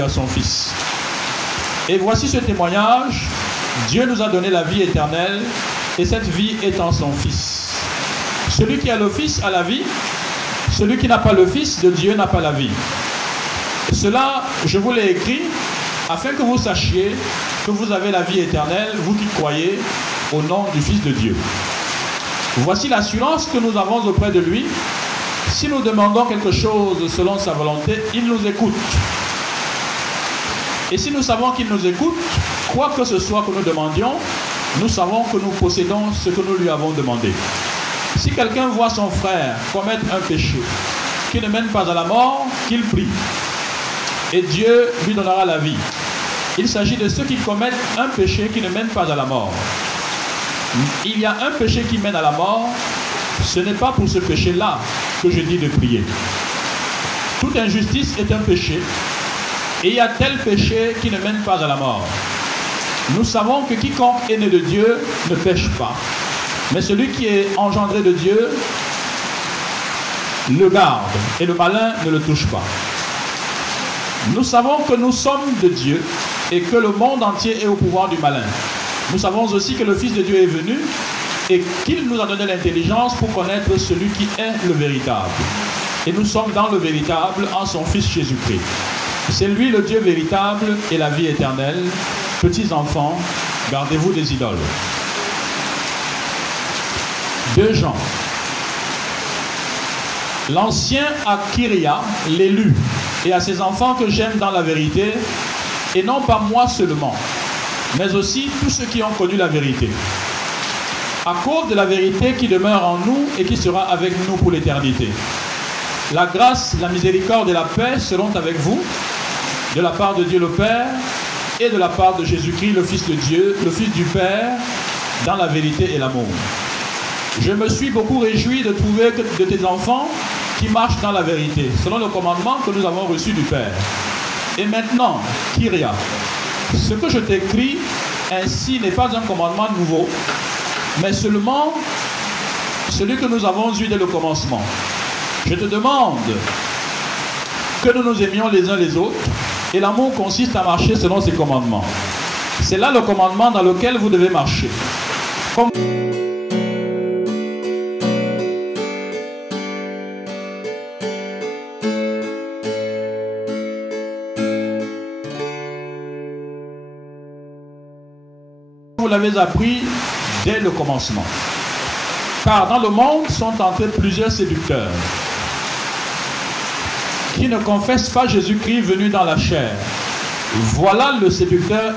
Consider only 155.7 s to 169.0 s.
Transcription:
\new Staff \with { instrumentName = "Steel-string acoustic guitar" } { \time 4/4 \key d \major \tempo 4 = 75 <b, fis a d' fis' b'>8 <a d' fis' b'>8 <b, fis a d' fis' b'>4 <a d' fis' b'>8 <a d' fis' b'>8 <b, fis a d' fis' b'>8 <a d' fis' b'>8 | <g b d' a'>8 <b d' a'>8 <g b d' a'>4 <g b d' a'>8 <b d' a'>8 <g b d' a'>8 <b d' a'>8 | <a, a cis' e' a'>8 <cis' e' a'>8 <a, a cis' e' a'>4 <a cis' e' a'>8 <cis' e' a'>8 <a, a cis' e' a'>8 <cis' e' a'>8 | <d d' fis' a'>1 | }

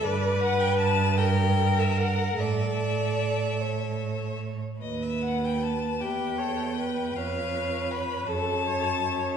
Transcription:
<<
  \new Staff \with { instrumentName = "Violin" } { \time 6/8 \key a \mixolydian \tempo 4. = 52 d''8 fis''16 g''16 a''8 g''8. e''16 fis''8 | e''2~ e''8 r8 | dis''16 e''16 fis''16 g''16 a''8 g''4. | eis''4 b''8 a''4. | }
  \new Staff \with { instrumentName = "Viola" } { \time 6/8 \key a \mixolydian b'4. bes'4. | a'2~ a'16 r8. | r4. b'8 cis''8 b'8~ | b'4. a'8 cis''8 cis''8 | }
  \new Staff \with { instrumentName = "Violin" } { \time 6/8 \key a \mixolydian b'4. bes'4. | d''4. cis''4~ cis''16 r16 | b'4. g'8 a'8 b'8 | cis''4. cis''4. | }
  \new Staff \with { instrumentName = "Cello" } { \clef bass \time 6/8 \key a \mixolydian g,2. | a,2~ a,8. r16 | dis,4. e,4. | eis,4. fis,4. | }
>>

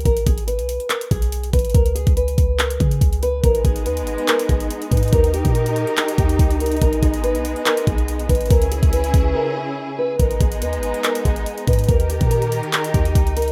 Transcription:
<<
  \new Staff \with { instrumentName = "Steel-string acoustic guitar" } { \time 4/4 \key gis \minor \tempo 4 = 142 ais'8 gis'8 b'4 ais'8 gis'4 b'8 | ais'8 gis'8 b'4 ais'8 gis'4 b'8 | ais'8 gis'8 b'4 ais'8 gis'4 b'8 | ais'8 g'8 ais'4 gis'8 g'4 ais'8 |
ais'8 gis'8 b'4 ais'8 gis'4 b'8 | ais'8 gis'8 b'4 ais'8 gis'4 b'8 | ais'8 gis'8 b'4 ais'8 gis'4 b'8 | ais'8 g'8 ais'4 gis'8 g'4 ais'8 | }
  \new Staff \with { instrumentName = "String section" } { \time 4/4 \key gis \minor r1 | r1 | <gis b dis'>1 | <dis g' ais'>1 |
<gis b>1 | <cis cis' e' gis'>1 | <gis b dis'>1 | <dis dis' g' ais'>1 | }
  \new Staff \with { instrumentName = "808-style bass" } { \clef bass \time 4/4 \key gis \minor gis,,8 gis,,8. b,,8 r8. b,,4 gis,,8 | cis,8. cis,8. cis,4 cis8 cis,4 | gis,,8 gis,,8 dis,16. gis,,16. r8. gis,,8 r8 gis,8 | dis,8. ais,4 r8. dis,8 cis,4 |
gis,,8 gis,,8. b,,8 r8. b,,4 gis,,8 | cis,8. cis,8. cis,8 r2 | gis,,8 gis,,8 dis,16. gis,,16. r8. gis,,8 r8 gis,8 | dis,8. ais,4 r8. dis,8 cis,4 | }
  \new DrumStaff \with { instrumentName = "Drums" } \drummode { \time 4/4 <hh bd>16 hh16 <hh bd>16 hh16 hh16 hh16 hh16 hh16 <hc hh>16 hh16 <hh bd>16 hh16 hh16 hh16 <hh bd>32 hh32 hh32 hh32 | <hh bd>16 hh16 hh16 <hh bd>16 hh16 hh16 <hh bd>8 <hc hh>16 hh16 <hh bd>16 hh16 <hh bd>16 hh16 hh8 | <hh bd>16 hh16 <hh bd>16 hh16 hh16 hh16 hh16 hh16 <hc hh>16 hh16 <hh bd>16 hh16 hh16 hh16 <hh bd>32 hh32 hh32 hh32 | <hh bd>16 hh16 hh16 <hh bd>16 hh16 hh16 hh16 hh16 <hc hh>16 hh16 <hh bd>16 hh16 <hh bd>16 hh16 hh32 hh32 hh32 hh32 |
<hh bd>16 hh16 <hh bd>16 hh16 hh16 hh16 hh16 hh16 <hc hh>16 hh16 <hh bd>16 hh16 hh16 hh16 <hh bd>32 hh32 hh32 hh32 | <hh bd>16 hh16 hh16 <hh bd>16 hh16 hh16 <hh bd>8 r4 r4 | <hh bd>16 hh16 <hh bd>16 hh16 hh16 hh16 hh16 hh16 <hc hh>16 hh16 <hh bd>16 hh16 hh16 hh16 <hh bd>32 hh32 hh32 hh32 | <hh bd>16 hh16 hh16 <hh bd>16 hh16 hh16 hh16 hh16 <hc hh>16 hh16 <hh bd>16 hh16 <hh bd>16 hh16 hh32 hh32 hh16 | }
>>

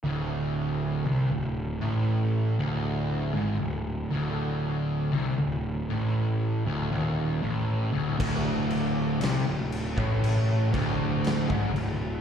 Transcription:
<<
  \new Staff \with { instrumentName = "Distorted electric guitar" } { \clef bass \time 4/4 \key c \dorian \tempo 4 = 59 d,4 c16 d,8 a,8. d,8. gis,16 d,8 | d,4 c16 d,8 a,8. d,16 ees,8 a,8 d,16 | d,4 c16 d,8 a,8. d,8. gis,16 d,8 | }
  \new Staff \with { instrumentName = "Overdriven electric guitar" } { \clef bass \time 4/4 \key c \dorian r1 | r1 | d,4 c16 d,8 a,8. d,8. gis,16 d,8 | }
  \new Staff \with { instrumentName = "Picked electric bass" } { \clef bass \time 4/4 \key c \dorian d,,4 c,16 d,,8 a,,8. d,,8. gis,,16 d,,8 | d,,4 c,16 d,,8 a,,8. d,,16 ees,,8 a,,8 d,,16 | d,,4 c,16 d,,8 a,,8. d,,8. gis,,16 d,,8 | }
  \new DrumStaff \with { instrumentName = "Drums" } \drummode { \time 4/4 r4 r4 r4 r4 | r4 r4 r4 r4 | <cymc bd>8 cymc8 <cymc sn>8 cymc16 bd16 cymc8 <cymc bd sn>8 <cymc sn>16 bd16 cymc8 | }
>>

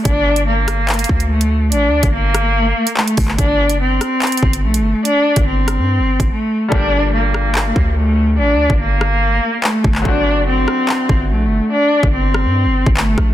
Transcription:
<<
  \new Staff \with { instrumentName = "Grand piano" } { \time 4/4 \key g \minor \tempo 4 = 144 r1 | r1 | r1 | r1 |
<bes, g d' a'>1~ | <bes, g d' a'>1 | <fis a c' d' fis'>1~ | <fis a c' d' fis'>1 | }
  \new Staff \with { instrumentName = "Cello" } { \time 4/4 \key g \minor d'4 bes2 a4 | d'4 bes2 a4 | d'4 c'2 a4 | d'4 c'2 a4 |
d'4 bes2 a4 | d'4 bes2 a4 | d'4 c'2 a4 | d'4 c'2 a4 | }
  \new Staff \with { instrumentName = "808-style bass" } { \clef bass \time 4/4 \key g \minor g,,2~ g,,8 d,4. | a,,16. d,16. g,,4.~ g,,16 r4 g,,8 | g,,8. fis,,16. g,,16. r4 g,,8 bes,,16. g,,16. r16 | r8. g,,4 g,8 g,,8 g,,16 r4 |
g,,2~ g,,8 d,4. | a,,16. d,16. g,,4.~ g,,16 r4 g,,8 | g,,8. fis,,16. g,,16. r4 g,,8 bes,,16. g,,16. r16 | r8. g,,4 g,8 g,,8 g,,8. bes,,8 | }
  \new DrumStaff \with { instrumentName = "Drums" } \drummode { \time 4/4 <hh bd>8. hh16 r8 <hh ss>8 <hc hh>32 hh32 hh32 hh32 bd16 hh16 r16 hh8. | hh8. <hh bd>16 r8 <hh ss>8 r8. hh16 hc16 hh16 <hho bd>16 hc16 | <hh bd>8. hh16 r8 <hh ss>8 <hc hh>32 hh32 hh32 hh32 bd16 hh16 r16 hh8. | hh8. <hh bd>16 r8 <hh ss>8 r8. <hh bd>16 r4 |
bd4 r8 ss8 hc8 bd8 r4 | r8. bd16 r8 ss8 r4 hc8 bd16 hc16 | bd4 r8 ss8 hc8 bd8 r4 | r8. bd16 r8 ss8 r8. bd16 hc8 <bd ss>8 | }
>>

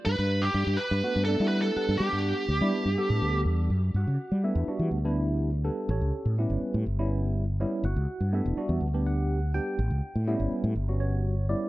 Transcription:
<<
  \new Staff \with { instrumentName = "Lead electric guitar" } { \time 4/4 \key e \dorian \tempo 4 = 123 b'8. g'8. b'4 a'8 b'16 a'8. | g'2. r4 | r1 | r1 |
r1 | r1 | }
  \new Staff \with { instrumentName = "Tine electric piano" } { \time 4/4 \key e \dorian << { r1 | r1 | <fis' fis''>4 <g' b' e''>4 r2 | <cis' g' a' cis''>4 <g' b'>4 r2 |
<fis' fis''>4 <g' b' e''>4 r8 fis''4 g''8~ | g''4 r4. cis''4 d''8 | } \\ { r2 <a b d' fis'>16 r16 <a b d' a'>16 <a b d' e'>8. <g b d' fis''>8~ | <g b d' fis''>4 r16 <g b d' e'>8 r16 <g b d' a'>4. r8 | r4 <a b d' e'>8 <g b d' fis'>8 r16 <g b d' e'>4 r16 <g b d' a'>8 | r4 <g b cis' e'>4 r16 <g b cis' e'>4 r16 <g b cis' e'>8 |
r4 <a b d' e'>8 <g b d' fis'>8 r16 <g b d' g'>4 r16 <g b d' g'>8 | r4 <g b cis' e'>4 r16 <g b cis' fis'>4 r16 <g b cis' e'>8 | } >> }
  \new Staff \with { instrumentName = "Fretless electric bass" } { \clef bass \time 4/4 \key e \dorian g,16 g,8. g,16 g,16 r16 g,16 r16 g,8 g8. r16 g,16 | g16 g,8 r16 d,16 g16 r16 g,16 r16 a,16 d,8 e,8 fis,8 | g,16 cis16 r16 g8 e,16 r16 e16 d,2 | a,,16 cis,16 r16 a,8 g,,16 r16 a,16 g,,2 |
g,,16 cis,16 r16 g,8 e,,16 r16 e,16 d,2 | a,,16 cis,16 r16 a,8 g,,16 r16 a,16 g,,2 | }
>>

